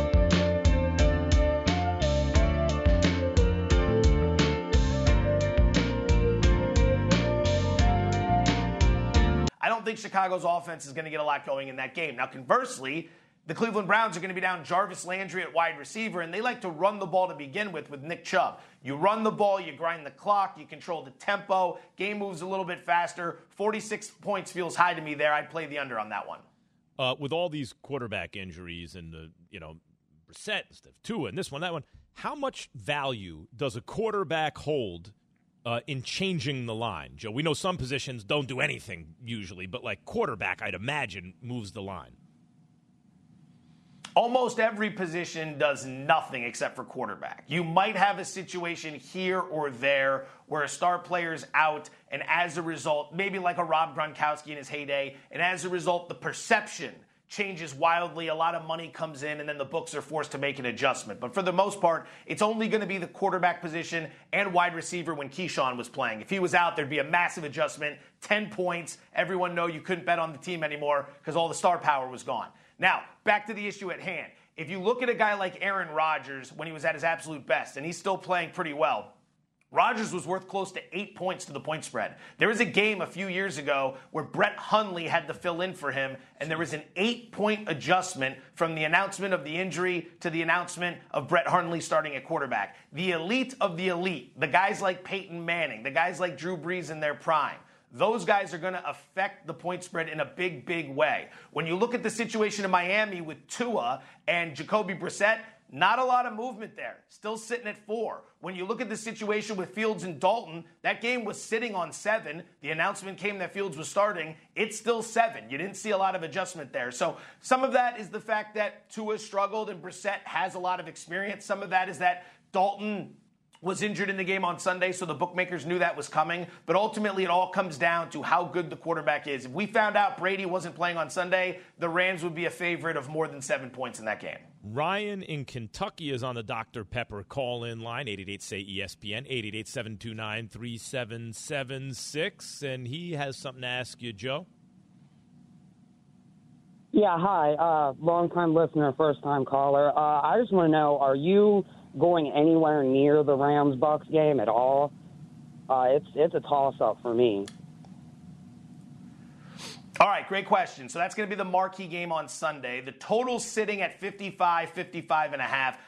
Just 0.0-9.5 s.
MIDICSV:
0, 0, Header, 1, 7, 480
1, 0, Start_track
1, 0, Key_signature, -2, "minor"
1, 0, Tempo, 680272
1, 1660, Time_signature, 4, 2, 24, 8
1, 6693, End_track
2, 0, Start_track
2, 0, Title_t, "Soft synth lead"
2, 0, Program_c, 0, 80
2, 0, Note_on_c, 0, 74, 104
2, 460, Note_on_c, 0, 72, 91
2, 470, Note_off_c, 0, 74, 0
2, 693, Note_off_c, 0, 72, 0
2, 698, Note_on_c, 0, 74, 103
2, 1176, Note_on_c, 0, 77, 105
2, 1187, Note_off_c, 0, 74, 0
2, 1416, Note_on_c, 0, 74, 100
2, 1427, Note_off_c, 0, 77, 0
2, 1656, Note_on_c, 0, 76, 106
2, 1666, Note_off_c, 0, 74, 0
2, 1897, Note_on_c, 0, 74, 97
2, 1908, Note_off_c, 0, 76, 0
2, 2140, Note_on_c, 0, 72, 98
2, 2150, Note_off_c, 0, 74, 0
2, 2375, Note_on_c, 0, 70, 86
2, 2386, Note_off_c, 0, 72, 0
2, 2619, Note_on_c, 0, 69, 98
2, 2630, Note_off_c, 0, 70, 0
2, 3344, Note_on_c, 0, 72, 85
2, 3355, Note_off_c, 0, 69, 0
2, 3461, Note_on_c, 0, 74, 92
2, 3472, Note_off_c, 0, 72, 0
2, 3580, Note_off_c, 0, 74, 0
2, 3583, Note_on_c, 0, 74, 106
2, 4058, Note_on_c, 0, 70, 87
2, 4069, Note_off_c, 0, 74, 0
2, 4538, Note_off_c, 0, 70, 0
2, 4542, Note_on_c, 0, 72, 98
2, 5020, Note_on_c, 0, 74, 108
2, 5031, Note_off_c, 0, 72, 0
2, 5499, Note_off_c, 0, 74, 0
2, 5505, Note_on_c, 0, 77, 103
2, 6433, Note_off_c, 0, 77, 0
2, 6693, End_track
3, 0, Start_track
3, 0, Title_t, "Synth keys"
3, 0, Program_c, 1, 88
3, 0, Control_c, 1, 64, 127
3, 0, Note_on_c, 1, 60, 67
3, 0, Note_on_c, 1, 65, 65
3, 0, Note_on_c, 1, 69, 62
3, 0, Note_on_c, 1, 74, 77
3, 330, Note_off_c, 1, 60, 0
3, 332, Note_off_c, 1, 65, 0
3, 335, Note_off_c, 1, 69, 0
3, 338, Note_off_c, 1, 74, 0
3, 689, Note_on_c, 1, 60, 63
3, 696, Note_on_c, 1, 65, 60
3, 702, Note_on_c, 1, 69, 59
3, 708, Note_on_c, 1, 74, 70
3, 1288, Note_off_c, 1, 60, 0
3, 1292, Note_off_c, 1, 65, 0
3, 1295, Note_off_c, 1, 69, 0
3, 1298, Note_off_c, 1, 74, 0
3, 1648, Note_on_c, 1, 60, 73
3, 1656, Note_on_c, 1, 65, 61
3, 1662, Note_on_c, 1, 69, 63
3, 1666, Note_on_c, 1, 73, 63
3, 1709, Note_off_c, 1, 73, 0
3, 1713, Note_on_c, 1, 74, 78
3, 2248, Note_off_c, 1, 60, 0
3, 2251, Note_off_c, 1, 65, 0
3, 2255, Note_off_c, 1, 69, 0
3, 2280, Note_off_c, 1, 74, 0
3, 2611, Note_on_c, 1, 60, 67
3, 2615, Note_on_c, 1, 65, 61
3, 2623, Note_on_c, 1, 69, 59
3, 2628, Note_on_c, 1, 72, 57
3, 2670, Note_off_c, 1, 72, 0
3, 2673, Note_on_c, 1, 74, 70
3, 3209, Note_off_c, 1, 60, 0
3, 3211, Note_off_c, 1, 65, 0
3, 3215, Note_off_c, 1, 69, 0
3, 3240, Note_off_c, 1, 74, 0
3, 3568, Note_on_c, 1, 58, 70
3, 3573, Note_on_c, 1, 65, 63
3, 3581, Note_on_c, 1, 69, 63
3, 3586, Note_on_c, 1, 72, 77
3, 3590, Control_c, 1, 64, 0
3, 3713, Control_c, 1, 64, 127
3, 4167, Note_off_c, 1, 58, 0
3, 4170, Note_off_c, 1, 65, 0
3, 4174, Note_off_c, 1, 69, 0
3, 4176, Note_off_c, 1, 72, 0
3, 4530, Note_on_c, 1, 58, 69
3, 4536, Note_on_c, 1, 65, 59
3, 4543, Note_on_c, 1, 69, 62
3, 4549, Note_on_c, 1, 72, 76
3, 5128, Note_off_c, 1, 58, 0
3, 5130, Note_off_c, 1, 65, 0
3, 5134, Note_off_c, 1, 69, 0
3, 5137, Note_off_c, 1, 72, 0
3, 5490, Note_on_c, 1, 58, 72
3, 5496, Note_on_c, 1, 65, 65
3, 5501, Note_on_c, 1, 69, 65
3, 5508, Note_on_c, 1, 72, 74
3, 6087, Note_off_c, 1, 58, 0
3, 6090, Note_off_c, 1, 65, 0
3, 6093, Note_off_c, 1, 69, 0
3, 6096, Note_off_c, 1, 72, 0
3, 6449, Note_on_c, 1, 58, 84
3, 6455, Note_on_c, 1, 65, 75
3, 6462, Note_on_c, 1, 69, 76
3, 6469, Note_on_c, 1, 74, 90
3, 6693, Note_off_c, 1, 58, 0
3, 6693, Note_off_c, 1, 65, 0
3, 6693, Note_off_c, 1, 69, 0
3, 6693, Note_off_c, 1, 74, 0
3, 6693, End_track
4, 0, Start_track
4, 0, Title_t, "Analog synth pad"
4, 0, Program_c, 2, 89
4, 3571, Note_on_c, 2, 55, 85
4, 3573, Note_on_c, 2, 72, 90
4, 3574, Note_on_c, 2, 58, 75
4, 3574, Note_on_c, 2, 65, 77
4, 3574, Note_on_c, 2, 81, 74
4, 5476, Note_off_c, 2, 72, 0
4, 5501, Note_on_c, 2, 74, 96
4, 6693, Note_off_c, 2, 55, 0
4, 6693, Note_off_c, 2, 58, 0
4, 6693, Note_off_c, 2, 65, 0
4, 6693, Note_off_c, 2, 74, 0
4, 6693, Note_off_c, 2, 81, 0
4, 6693, End_track
5, 0, Start_track
5, 0, Title_t, "Clean electric guitar"
5, 0, Program_c, 3, 27
5, 0, Note_on_c, 3, 60, 43
5, 0, Note_on_c, 3, 62, 52
5, 0, Note_on_c, 3, 69, 51
5, 213, Note_off_c, 3, 60, 0
5, 214, Note_on_c, 3, 53, 64
5, 218, Note_off_c, 3, 62, 0
5, 219, Note_off_c, 3, 69, 0
5, 221, Note_on_c, 3, 60, 61
5, 226, Note_on_c, 3, 62, 66
5, 231, Note_on_c, 3, 69, 64
5, 446, Note_off_c, 3, 69, 0
5, 453, Note_off_c, 3, 62, 0
5, 454, Note_on_c, 3, 69, 57
5, 458, Note_off_c, 3, 53, 0
5, 461, Note_off_c, 3, 60, 0
5, 462, Note_on_c, 3, 62, 52
5, 472, Note_on_c, 3, 60, 42
5, 693, Note_off_c, 3, 60, 0
5, 694, Note_off_c, 3, 62, 0
5, 694, Note_on_c, 3, 50, 77
5, 698, Note_off_c, 3, 69, 0
5, 701, Note_on_c, 3, 60, 75
5, 703, Note_on_c, 3, 62, 72
5, 706, Note_on_c, 3, 69, 78
5, 924, Note_off_c, 3, 69, 0
5, 932, Note_on_c, 3, 69, 54
5, 933, Note_off_c, 3, 62, 0
5, 937, Note_off_c, 3, 50, 0
5, 941, Note_off_c, 3, 60, 0
5, 941, Note_on_c, 3, 62, 52
5, 949, Note_on_c, 3, 60, 47
5, 1169, Note_off_c, 3, 60, 0
5, 1172, Note_on_c, 3, 53, 64
5, 1175, Note_off_c, 3, 62, 0
5, 1176, Note_off_c, 3, 69, 0
5, 1178, Note_on_c, 3, 60, 62
5, 1183, Note_on_c, 3, 62, 62
5, 1187, Note_on_c, 3, 69, 71
5, 1402, Note_off_c, 3, 69, 0
5, 1410, Note_on_c, 3, 69, 51
5, 1412, Note_off_c, 3, 62, 0
5, 1416, Note_off_c, 3, 53, 0
5, 1419, Note_off_c, 3, 60, 0
5, 1421, Note_on_c, 3, 62, 50
5, 1428, Note_on_c, 3, 60, 44
5, 1650, Note_off_c, 3, 60, 0
5, 1651, Note_on_c, 3, 50, 70
5, 1652, Note_off_c, 3, 62, 0
5, 1654, Note_on_c, 3, 53, 79
5, 1655, Note_off_c, 3, 69, 0
5, 1658, Note_on_c, 3, 60, 75
5, 1661, Note_on_c, 3, 62, 78
5, 1663, Note_on_c, 3, 69, 77
5, 1882, Note_off_c, 3, 69, 0
5, 1890, Note_on_c, 3, 69, 48
5, 1893, Note_off_c, 3, 62, 0
5, 1896, Note_off_c, 3, 50, 0
5, 1897, Note_off_c, 3, 53, 0
5, 1897, Note_off_c, 3, 60, 0
5, 1901, Note_on_c, 3, 62, 47
5, 1906, Note_on_c, 3, 60, 44
5, 2127, Note_off_c, 3, 60, 0
5, 2130, Note_on_c, 3, 53, 52
5, 2131, Note_off_c, 3, 62, 0
5, 2135, Note_off_c, 3, 69, 0
5, 2135, Note_on_c, 3, 60, 57
5, 2139, Note_on_c, 3, 62, 60
5, 2147, Note_on_c, 3, 69, 68
5, 2373, Note_off_c, 3, 62, 0
5, 2375, Note_off_c, 3, 53, 0
5, 2378, Note_off_c, 3, 60, 0
5, 2382, Note_on_c, 3, 62, 51
5, 2383, Note_off_c, 3, 69, 0
5, 2388, Note_on_c, 3, 60, 46
5, 2611, Note_off_c, 3, 60, 0
5, 2611, Note_off_c, 3, 62, 0
5, 2611, Note_on_c, 3, 50, 78
5, 2616, Note_on_c, 3, 53, 72
5, 2620, Note_on_c, 3, 60, 74
5, 2620, Note_on_c, 3, 62, 82
5, 2624, Note_on_c, 3, 69, 79
5, 2844, Note_off_c, 3, 69, 0
5, 2853, Note_on_c, 3, 69, 49
5, 2854, Note_off_c, 3, 62, 0
5, 2855, Note_off_c, 3, 50, 0
5, 2858, Note_off_c, 3, 53, 0
5, 2860, Note_off_c, 3, 60, 0
5, 2862, Note_on_c, 3, 62, 47
5, 2869, Note_on_c, 3, 60, 45
5, 3088, Note_off_c, 3, 60, 0
5, 3090, Note_on_c, 3, 53, 58
5, 3092, Note_off_c, 3, 62, 0
5, 3096, Note_off_c, 3, 69, 0
5, 3096, Note_on_c, 3, 60, 67
5, 3100, Note_on_c, 3, 62, 62
5, 3107, Note_on_c, 3, 69, 72
5, 3323, Note_off_c, 3, 69, 0
5, 3331, Note_off_c, 3, 62, 0
5, 3331, Note_on_c, 3, 69, 56
5, 3335, Note_off_c, 3, 53, 0
5, 3338, Note_off_c, 3, 60, 0
5, 3339, Note_on_c, 3, 62, 42
5, 3346, Note_on_c, 3, 60, 41
5, 3575, Note_off_c, 3, 60, 0
5, 3575, Note_off_c, 3, 69, 0
5, 3576, Note_on_c, 3, 43, 74
5, 3577, Note_off_c, 3, 62, 0
5, 3579, Note_on_c, 3, 50, 74
5, 3580, Note_on_c, 3, 53, 72
5, 3583, Note_on_c, 3, 60, 72
5, 3586, Note_on_c, 3, 62, 82
5, 3588, Note_on_c, 3, 70, 83
5, 3806, Note_off_c, 3, 70, 0
5, 3814, Note_off_c, 3, 62, 0
5, 3815, Note_on_c, 3, 70, 54
5, 3817, Note_off_c, 3, 60, 0
5, 3818, Note_off_c, 3, 43, 0
5, 3819, Note_off_c, 3, 50, 0
5, 3820, Note_off_c, 3, 53, 0
5, 3822, Note_on_c, 3, 62, 48
5, 3826, Note_on_c, 3, 60, 45
5, 3831, Note_on_c, 3, 53, 40
5, 4045, Note_off_c, 3, 53, 0
5, 4052, Note_off_c, 3, 60, 0
5, 4054, Note_on_c, 3, 53, 62
5, 4056, Note_off_c, 3, 62, 0
5, 4057, Note_off_c, 3, 70, 0
5, 4060, Note_on_c, 3, 60, 63
5, 4064, Note_on_c, 3, 62, 64
5, 4069, Note_on_c, 3, 70, 64
5, 4286, Note_off_c, 3, 70, 0
5, 4291, Note_off_c, 3, 62, 0
5, 4294, Note_on_c, 3, 70, 54
5, 4296, Note_off_c, 3, 53, 0
5, 4297, Note_off_c, 3, 60, 0
5, 4300, Note_on_c, 3, 62, 50
5, 4305, Note_on_c, 3, 60, 44
5, 4308, Note_on_c, 3, 53, 44
5, 4531, Note_off_c, 3, 53, 0
5, 4532, Note_off_c, 3, 60, 0
5, 4532, Note_on_c, 3, 43, 73
5, 4535, Note_off_c, 3, 62, 0
5, 4536, Note_off_c, 3, 70, 0
5, 4536, Note_on_c, 3, 50, 72
5, 4540, Note_on_c, 3, 53, 79
5, 4541, Note_on_c, 3, 60, 82
5, 4544, Note_on_c, 3, 62, 78
5, 4545, Note_on_c, 3, 70, 78
5, 4766, Note_off_c, 3, 70, 0
5, 4771, Note_off_c, 3, 62, 0
5, 4775, Note_off_c, 3, 43, 0
5, 4775, Note_on_c, 3, 70, 57
5, 4776, Note_off_c, 3, 60, 0
5, 4777, Note_off_c, 3, 50, 0
5, 4779, Note_off_c, 3, 53, 0
5, 4780, Note_on_c, 3, 62, 54
5, 4785, Note_on_c, 3, 60, 47
5, 4790, Note_on_c, 3, 53, 43
5, 5004, Note_off_c, 3, 53, 0
5, 5008, Note_off_c, 3, 60, 0
5, 5012, Note_on_c, 3, 53, 57
5, 5014, Note_off_c, 3, 62, 0
5, 5016, Note_on_c, 3, 60, 69
5, 5017, Note_off_c, 3, 70, 0
5, 5023, Note_on_c, 3, 62, 62
5, 5028, Note_on_c, 3, 70, 73
5, 5241, Note_off_c, 3, 70, 0
5, 5247, Note_off_c, 3, 62, 0
5, 5250, Note_on_c, 3, 70, 52
5, 5255, Note_off_c, 3, 53, 0
5, 5255, Note_off_c, 3, 60, 0
5, 5255, Note_on_c, 3, 62, 53
5, 5264, Note_on_c, 3, 60, 49
5, 5267, Note_on_c, 3, 53, 42
5, 5491, Note_off_c, 3, 53, 0
5, 5493, Note_off_c, 3, 60, 0
5, 5493, Note_off_c, 3, 62, 0
5, 5494, Note_off_c, 3, 70, 0
5, 5494, Note_on_c, 3, 43, 74
5, 5496, Note_on_c, 3, 50, 74
5, 5499, Note_on_c, 3, 53, 73
5, 5501, Note_on_c, 3, 60, 71
5, 5501, Note_on_c, 3, 62, 76
5, 5504, Note_on_c, 3, 70, 75
5, 5725, Note_off_c, 3, 70, 0
5, 5733, Note_off_c, 3, 62, 0
5, 5733, Note_on_c, 3, 70, 51
5, 5736, Note_off_c, 3, 43, 0
5, 5737, Note_off_c, 3, 50, 0
5, 5739, Note_off_c, 3, 53, 0
5, 5739, Note_off_c, 3, 60, 0
5, 5742, Note_on_c, 3, 62, 49
5, 5747, Note_on_c, 3, 60, 44
5, 5750, Note_on_c, 3, 53, 42
5, 5966, Note_off_c, 3, 53, 0
5, 5972, Note_off_c, 3, 60, 0
5, 5975, Note_off_c, 3, 70, 0
5, 5975, Note_on_c, 3, 53, 65
5, 5978, Note_off_c, 3, 62, 0
5, 5980, Note_on_c, 3, 60, 63
5, 5986, Note_on_c, 3, 62, 59
5, 5990, Note_on_c, 3, 70, 64
5, 6204, Note_off_c, 3, 70, 0
5, 6209, Note_off_c, 3, 62, 0
5, 6213, Note_on_c, 3, 70, 62
5, 6216, Note_off_c, 3, 53, 0
5, 6217, Note_off_c, 3, 60, 0
5, 6218, Note_on_c, 3, 62, 55
5, 6225, Note_on_c, 3, 60, 55
5, 6228, Note_on_c, 3, 53, 52
5, 6454, Note_off_c, 3, 53, 0
5, 6454, Note_off_c, 3, 60, 0
5, 6455, Note_off_c, 3, 70, 0
5, 6456, Note_on_c, 3, 43, 86
5, 6457, Note_off_c, 3, 62, 0
5, 6458, Note_on_c, 3, 50, 82
5, 6462, Note_on_c, 3, 53, 77
5, 6462, Note_on_c, 3, 60, 86
5, 6466, Note_on_c, 3, 62, 90
5, 6468, Note_on_c, 3, 70, 97
5, 6684, Note_off_c, 3, 70, 0
5, 6691, Note_off_c, 3, 62, 0
5, 6693, Note_off_c, 3, 43, 0
5, 6693, Note_off_c, 3, 50, 0
5, 6693, Note_off_c, 3, 53, 0
5, 6693, Note_off_c, 3, 60, 0
5, 6693, End_track
6, 0, Start_track
6, 0, Title_t, "Picked electric bass"
6, 0, Program_c, 4, 34
6, 96, Note_on_c, 4, 41, 76
6, 386, Note_off_c, 4, 41, 0
6, 459, Note_on_c, 4, 40, 92
6, 932, Note_off_c, 4, 40, 0
6, 932, Note_on_c, 4, 38, 92
6, 1127, Note_off_c, 4, 38, 0
6, 1175, Note_on_c, 4, 41, 89
6, 1369, Note_off_c, 4, 41, 0
6, 1418, Note_on_c, 4, 37, 80
6, 1611, Note_off_c, 4, 37, 0
6, 1659, Note_on_c, 4, 38, 99
6, 1947, Note_off_c, 4, 38, 0
6, 2014, Note_on_c, 4, 41, 90
6, 2304, Note_off_c, 4, 41, 0
6, 2377, Note_on_c, 4, 41, 89
6, 2570, Note_off_c, 4, 41, 0
6, 2738, Note_on_c, 4, 45, 85
6, 2834, Note_off_c, 4, 45, 0
6, 2851, Note_on_c, 4, 38, 88
6, 2951, Note_off_c, 4, 38, 0
6, 2975, Note_on_c, 4, 40, 90
6, 3073, Note_off_c, 4, 40, 0
6, 3094, Note_on_c, 4, 38, 82
6, 3192, Note_off_c, 4, 38, 0
6, 3341, Note_on_c, 4, 36, 81
6, 3437, Note_off_c, 4, 36, 0
6, 3456, Note_on_c, 4, 36, 79
6, 3553, Note_off_c, 4, 36, 0
6, 3578, Note_on_c, 4, 31, 98
6, 3866, Note_off_c, 4, 31, 0
6, 3932, Note_on_c, 4, 34, 82
6, 4223, Note_off_c, 4, 34, 0
6, 4295, Note_on_c, 4, 33, 96
6, 4681, Note_off_c, 4, 33, 0
6, 4772, Note_on_c, 4, 31, 86
6, 5014, Note_off_c, 4, 31, 0
6, 5014, Note_on_c, 4, 34, 91
6, 5208, Note_off_c, 4, 34, 0
6, 5256, Note_on_c, 4, 30, 84
6, 5449, Note_off_c, 4, 30, 0
6, 5496, Note_on_c, 4, 31, 99
6, 5785, Note_off_c, 4, 31, 0
6, 5852, Note_on_c, 4, 34, 81
6, 6142, Note_off_c, 4, 34, 0
6, 6214, Note_on_c, 4, 34, 93
6, 6407, Note_off_c, 4, 34, 0
6, 6456, Note_on_c, 4, 38, 93
6, 6693, Note_off_c, 4, 38, 0
6, 6693, End_track
7, 0, Start_track
7, 0, Title_t, "Drums"
7, 96, Note_on_c, 9, 36, 78
7, 166, Note_off_c, 9, 36, 0
7, 216, Note_on_c, 9, 42, 85
7, 229, Note_on_c, 9, 38, 100
7, 286, Note_off_c, 9, 42, 0
7, 300, Note_off_c, 9, 38, 0
7, 459, Note_on_c, 9, 36, 89
7, 459, Note_on_c, 9, 42, 79
7, 529, Note_off_c, 9, 36, 0
7, 529, Note_off_c, 9, 42, 0
7, 696, Note_on_c, 9, 42, 89
7, 701, Note_on_c, 9, 36, 81
7, 767, Note_off_c, 9, 42, 0
7, 772, Note_off_c, 9, 36, 0
7, 928, Note_on_c, 9, 42, 82
7, 933, Note_on_c, 9, 36, 82
7, 999, Note_off_c, 9, 42, 0
7, 1004, Note_off_c, 9, 36, 0
7, 1182, Note_on_c, 9, 42, 94
7, 1184, Note_on_c, 9, 38, 100
7, 1252, Note_off_c, 9, 42, 0
7, 1255, Note_off_c, 9, 38, 0
7, 1425, Note_on_c, 9, 46, 54
7, 1495, Note_off_c, 9, 46, 0
7, 1660, Note_on_c, 9, 36, 101
7, 1661, Note_on_c, 9, 42, 90
7, 1730, Note_off_c, 9, 36, 0
7, 1732, Note_off_c, 9, 42, 0
7, 1900, Note_on_c, 9, 42, 59
7, 1970, Note_off_c, 9, 42, 0
7, 2015, Note_on_c, 9, 36, 83
7, 2028, Note_on_c, 9, 38, 31
7, 2086, Note_off_c, 9, 36, 0
7, 2099, Note_off_c, 9, 38, 0
7, 2134, Note_on_c, 9, 42, 85
7, 2148, Note_on_c, 9, 38, 104
7, 2205, Note_off_c, 9, 42, 0
7, 2218, Note_off_c, 9, 38, 0
7, 2377, Note_on_c, 9, 36, 89
7, 2377, Note_on_c, 9, 42, 81
7, 2447, Note_off_c, 9, 42, 0
7, 2448, Note_off_c, 9, 36, 0
7, 2614, Note_on_c, 9, 42, 84
7, 2620, Note_on_c, 9, 36, 79
7, 2684, Note_off_c, 9, 42, 0
7, 2690, Note_off_c, 9, 36, 0
7, 2848, Note_on_c, 9, 42, 81
7, 2852, Note_on_c, 9, 36, 77
7, 2918, Note_off_c, 9, 42, 0
7, 2923, Note_off_c, 9, 36, 0
7, 3097, Note_on_c, 9, 42, 91
7, 3099, Note_on_c, 9, 38, 96
7, 3167, Note_off_c, 9, 42, 0
7, 3169, Note_off_c, 9, 38, 0
7, 3339, Note_on_c, 9, 46, 56
7, 3342, Note_on_c, 9, 36, 84
7, 3410, Note_off_c, 9, 46, 0
7, 3413, Note_off_c, 9, 36, 0
7, 3575, Note_on_c, 9, 42, 91
7, 3578, Note_on_c, 9, 36, 100
7, 3646, Note_off_c, 9, 42, 0
7, 3649, Note_off_c, 9, 36, 0
7, 3815, Note_on_c, 9, 42, 57
7, 3886, Note_off_c, 9, 42, 0
7, 3934, Note_on_c, 9, 36, 83
7, 4005, Note_off_c, 9, 36, 0
7, 4053, Note_on_c, 9, 42, 80
7, 4066, Note_on_c, 9, 38, 103
7, 4123, Note_off_c, 9, 42, 0
7, 4137, Note_off_c, 9, 38, 0
7, 4297, Note_on_c, 9, 42, 73
7, 4298, Note_on_c, 9, 36, 93
7, 4367, Note_off_c, 9, 42, 0
7, 4368, Note_off_c, 9, 36, 0
7, 4537, Note_on_c, 9, 42, 80
7, 4541, Note_on_c, 9, 36, 84
7, 4608, Note_off_c, 9, 42, 0
7, 4611, Note_off_c, 9, 36, 0
7, 4769, Note_on_c, 9, 42, 83
7, 4773, Note_on_c, 9, 36, 77
7, 4839, Note_off_c, 9, 42, 0
7, 4843, Note_off_c, 9, 36, 0
7, 5019, Note_on_c, 9, 42, 92
7, 5022, Note_on_c, 9, 38, 99
7, 5090, Note_off_c, 9, 42, 0
7, 5092, Note_off_c, 9, 38, 0
7, 5260, Note_on_c, 9, 46, 54
7, 5331, Note_off_c, 9, 46, 0
7, 5495, Note_on_c, 9, 42, 99
7, 5497, Note_on_c, 9, 36, 101
7, 5566, Note_off_c, 9, 42, 0
7, 5568, Note_off_c, 9, 36, 0
7, 5733, Note_on_c, 9, 42, 59
7, 5803, Note_off_c, 9, 42, 0
7, 5970, Note_on_c, 9, 42, 88
7, 5983, Note_on_c, 9, 38, 103
7, 6040, Note_off_c, 9, 42, 0
7, 6054, Note_off_c, 9, 38, 0
7, 6214, Note_on_c, 9, 42, 74
7, 6216, Note_on_c, 9, 36, 92
7, 6285, Note_off_c, 9, 42, 0
7, 6286, Note_off_c, 9, 36, 0
7, 6451, Note_on_c, 9, 42, 85
7, 6458, Note_on_c, 9, 36, 89
7, 6522, Note_off_c, 9, 42, 0
7, 6528, Note_off_c, 9, 36, 0
7, 6693, End_track
0, 0, End_of_file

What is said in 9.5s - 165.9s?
I don't think Chicago's offense is going to get a lot going in that game. Now, conversely, the Cleveland Browns are going to be down Jarvis Landry at wide receiver, and they like to run the ball to begin with with Nick Chubb. You run the ball, you grind the clock, you control the tempo, game moves a little bit faster. 46 points feels high to me there. I'd play the under on that one. Uh, with all these quarterback injuries and the, you know, Brissett and stuff, Tua and this one, that one, how much value does a quarterback hold uh, in changing the line, Joe? We know some positions don't do anything usually, but like quarterback, I'd imagine moves the line. Almost every position does nothing except for quarterback. You might have a situation here or there where a star player's out, and as a result, maybe like a Rob Gronkowski in his heyday, and as a result, the perception changes wildly. A lot of money comes in, and then the books are forced to make an adjustment. But for the most part, it's only going to be the quarterback position and wide receiver when Keyshawn was playing. If he was out, there'd be a massive adjustment 10 points. Everyone know you couldn't bet on the team anymore because all the star power was gone. Now, back to the issue at hand. If you look at a guy like Aaron Rodgers when he was at his absolute best, and he's still playing pretty well, Rodgers was worth close to eight points to the point spread. There was a game a few years ago where Brett Hundley had to fill in for him, and there was an eight point adjustment from the announcement of the injury to the announcement of Brett Hundley starting at quarterback. The elite of the elite, the guys like Peyton Manning, the guys like Drew Brees in their prime, those guys are going to affect the point spread in a big, big way. When you look at the situation in Miami with Tua and Jacoby Brissett, not a lot of movement there. Still sitting at four. When you look at the situation with Fields and Dalton, that game was sitting on seven. The announcement came that Fields was starting. It's still seven. You didn't see a lot of adjustment there. So some of that is the fact that Tua struggled and Brissett has a lot of experience. Some of that is that Dalton was injured in the game on Sunday, so the bookmakers knew that was coming. But ultimately, it all comes down to how good the quarterback is. If we found out Brady wasn't playing on Sunday, the Rams would be a favorite of more than seven points in that game. Ryan in Kentucky is on the Dr. Pepper call in line, 888 say ESPN, 888 729 3776. And he has something to ask you, Joe. Yeah, hi. Uh, long time listener, first time caller. Uh, I just want to know are you going anywhere near the Rams Bucks game at all. Uh, it's it's a toss up for me. All right, great question. So that's going to be the marquee game on Sunday. The total sitting at 55, 55 and a half.